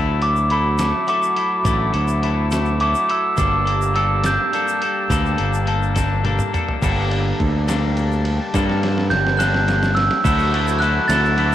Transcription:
Already playing: fingered electric bass D2, clean electric guitar D3 F#3 A3 D4 E4 A4, analog synth pad F#4 E5 D6, glockenspiel E6
0.21 clean electric guitar F#3 A3 E4 A4, glockenspiel D6, closed hi-hat
0.36 shaker
0.50 clean electric guitar F#3 A3 E4 A4, glockenspiel B5, closed hi-hat
0.78 clean electric guitar A3 E4 A4, glockenspiel D6, snare, closed hi-hat, shaker
1.07 clean electric guitar F#3 A3 E4 A4, glockenspiel D6, closed hi-hat, shaker
1.23 shaker
1.36 clean electric guitar A3 E4 A4, closed hi-hat
1.65 fingered electric bass A1, clean electric guitar D3 F#3 A3 E4 A4, kick, closed hi-hat, shaker
1.93 fingered electric bass D2, clean electric guitar F#3 A3 E4 A4, closed hi-hat
2.08 shaker
2.23 clean electric guitar F#3 A3 E4 A4, closed hi-hat
2.51 clean electric guitar A3 E4 A4, snare, closed hi-hat, shaker
2.65 shaker
2.80 clean electric guitar F#3 A3 E4 A4, glockenspiel D6, closed hi-hat
2.95 shaker
3.09 clean electric guitar A3 E4 A4, glockenspiel E6, closed hi-hat
3.37 fingered electric bass G1, clean electric guitar G2 G3 A#3 D4 A4, analog synth pad G4 A5, glockenspiel D6, kick, closed hi-hat, shaker
3.65 clean electric guitar A#3 D4 A4, closed hi-hat
3.82 shaker
3.94 clean electric guitar G3 A#3 D4 A4, glockenspiel E6, closed hi-hat
4.24 clean electric guitar A#3 D4 A4, glockenspiel G6, snare, closed hi-hat, shaker
4.53 clean electric guitar G3 A#3 D4 A4, closed hi-hat, shaker
4.68 shaker
4.82 clean electric guitar A#3 D4 A4, closed hi-hat
5.10 fingered electric bass D2, clean electric guitar G2 G3 A#3 D4 A4, kick, closed hi-hat, shaker
5.26 shaker
5.38 fingered electric bass G1, clean electric guitar A#3 D4 A4, closed hi-hat
5.54 shaker
5.66 clean electric guitar G3 A#3 D4 A4, closed hi-hat
5.83 shaker
5.95 clean electric guitar A#3 D4 A4, kick, snare, closed hi-hat, shaker
6.24 clean electric guitar G3 A#3 D4 A4, closed hi-hat, high tom
6.39 mid tom, shaker
6.53 clean electric guitar A#3 D4 A4, closed hi-hat, mid tom, shaker
6.69 floor tom
6.82 fingered electric bass G1, clean electric guitar G2 D3 G3 A#3 D4 A4, analog synth pad G4 A5, kick, crash, ride, shaker
7.11 ride
7.40 fingered electric bass D2, kick, ride
7.68 clean electric guitar G3 A#3 D4 A4, snare, ride, shaker
7.97 ride, shaker
8.12 shaker
8.25 ride
8.54 clean electric guitar G2 D3 G3 A#3 D4 A4, fingered electric bass G2, kick, snare, ride, shaker
8.69 snare
8.83 snare, ride
8.98 snare
9.10 fingered electric bass G1, glockenspiel G6, snare, ride
9.27 snare
9.37 clean electric guitar G3 A#3 D4 A4, glockenspiel F#6, snare, ride, shaker
9.54 snare
9.68 snare, ride, shaker
9.83 snare, shaker
9.94 glockenspiel E6, snare, ride
10.11 snare
10.24 fingered electric bass D2, clean electric guitar D3 F#3 A3 E4 A4, analog synth pad F#4 E5 D6, kick, crash, ride, shaker
10.39 shaker
10.52 clean electric guitar D3 F#3 A3 E4 A4, ride
10.68 shaker
10.79 clean electric guitar D3 F#3, glockenspiel F#6, ride, shaker
10.83 clean electric guitar A3 E4 A4
11.08 fingered electric bass D2, clean electric guitar D3 F#3 A3 E4 A4, glockenspiel A6, snare, ride, shaker
11.25 shaker
11.38 clean electric guitar D3 F#3 A3 E4 A4, ride

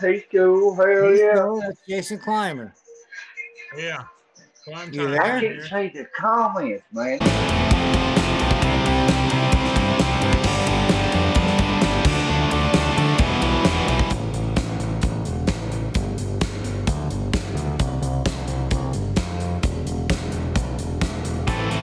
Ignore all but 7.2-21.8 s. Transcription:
7.25 picked electric bass A1, overdriven electric guitar A2 E3 A3 C4 E4, snare, ride
7.48 picked electric bass E1, overdriven electric guitar A2 E3 A3 C4 E4, ride
7.71 picked electric bass F1, overdriven electric guitar F2 C3 F3 A3 C4 F4, kick, ride
7.94 picked electric bass F1, overdriven electric guitar F2 C3 F3 A3 C4 F4, kick, ride
8.16 picked electric bass F1, overdriven electric guitar F2 C3 F3 A3 C4 F4, snare, ride
8.39 picked electric bass B1, overdriven electric guitar F2 C3 F3 A3 C4 F4, ride
8.51 kick
8.62 picked electric bass C2, overdriven electric guitar C3 G3 C4 E4, kick, ride
8.84 picked electric bass C2, overdriven electric guitar C3 G3 C4 E4, ride
9.07 picked electric bass C2, overdriven electric guitar C3 G3 C4 E4, snare, ride
9.30 overdriven electric guitar C3 G3 C4 E4, picked electric bass C3, ride
9.52 picked electric bass C2, overdriven electric guitar C3 G3 C4 E4, kick, ride
9.64 snare
9.75 picked electric bass G2, overdriven electric guitar C3 G3 C4 E4, kick, ride
9.97 picked electric bass C2, overdriven electric guitar C3 G3 C4 E4, snare, ride
10.21 picked electric bass G2, overdriven electric guitar C3 G3 C4 E4, ride
10.33 kick
10.44 picked electric bass G1, overdriven electric guitar G2 D3 G3 B3 D4, kick, crash
10.67 picked electric bass G1, overdriven electric guitar G2 D3 G3 B3 D4, ride
10.89 picked electric bass G1, overdriven electric guitar G2 D3 G3 B3 D4, snare, ride
11.12 picked electric bass F2, overdriven electric guitar G2 D3 G3 B3 D4, ride
11.35 picked electric bass F2, overdriven electric guitar G2 D3 G3 B3 D4, kick, ride
11.46 snare
11.58 picked electric bass G1, overdriven electric guitar G2 D3 G3 B3 D4, kick, ride
11.81 picked electric bass G1, overdriven electric guitar G2 D3 G3 B3 D4, snare, ride
12.04 picked electric bass D2, overdriven electric guitar D3 F3 A3 D4, kick, crash
12.26 picked electric bass D2, overdriven electric guitar D3 F3 A3 D4
12.50 picked electric bass D2, overdriven electric guitar D3 F3 A3 D4, ride
12.72 picked electric bass D2, overdriven electric guitar D3 F3 A3 D4, snare, ride
12.95 overdriven electric guitar D3 F3 A3 D4, picked electric bass D3, ride
13.17 picked electric bass E1, overdriven electric guitar E2 B2 E3 G3 B3 E4, kick, ride
13.40 picked electric bass B1, overdriven electric guitar E2 B2 E3 G3 B3 E4, ride
13.64 picked electric bass E1, overdriven electric guitar E2 B2 E3 G3 B3 E4, snare, ride
13.87 picked electric bass B1, overdriven electric guitar E2 B2 E3 G3 B3 E4, ride
13.99 kick
14.10 picked electric bass A1, kick, closed hi-hat
14.33 picked electric bass A1, closed hi-hat
14.56 picked electric bass A1, kick, snare, closed hi-hat
14.79 picked electric bass A1, closed hi-hat
15.01 picked electric bass A1, kick, closed hi-hat
15.25 picked electric bass E1, closed hi-hat
15.47 picked electric bass A1, kick, snare, closed hi-hat
15.72 closed hi-hat
15.94 picked electric bass G1, kick, closed hi-hat
16.18 picked electric bass G1, closed hi-hat
16.41 picked electric bass G1, kick, snare, closed hi-hat
16.63 picked electric bass G1, closed hi-hat
16.87 picked electric bass D2, kick, closed hi-hat
17.10 picked electric bass G1, closed hi-hat
17.33 picked electric bass G1, kick, snare, closed hi-hat
17.54 picked electric bass D2, closed hi-hat
17.79 picked electric bass C2, kick, closed hi-hat
18.02 picked electric bass C2, closed hi-hat
18.26 picked electric bass C2, kick, snare, closed hi-hat
18.48 picked electric bass C2, closed hi-hat
18.71 picked electric bass C2, kick, closed hi-hat
18.93 picked electric bass G1, closed hi-hat
19.16 picked electric bass F2, kick, snare, closed hi-hat
19.40 closed hi-hat
19.63 picked electric bass E1, kick, closed hi-hat
19.85 picked electric bass E1, closed hi-hat
20.10 picked electric bass E1, kick, snare, closed hi-hat
20.32 picked electric bass E1, closed hi-hat
20.56 picked electric bass B1, kick, closed hi-hat
20.79 picked electric bass E1, closed hi-hat
21.01 kick, snare, closed hi-hat
21.25 picked electric bass E1, closed hi-hat
21.47 picked electric bass A1, overdriven electric guitar A2 E3 A3 C4 E4, clean electric guitar A4, kick, closed hi-hat
21.70 picked electric bass A1, overdriven electric guitar A2 E3 A3 C4 E4, muted clean electric guitar stroke, closed hi-hat

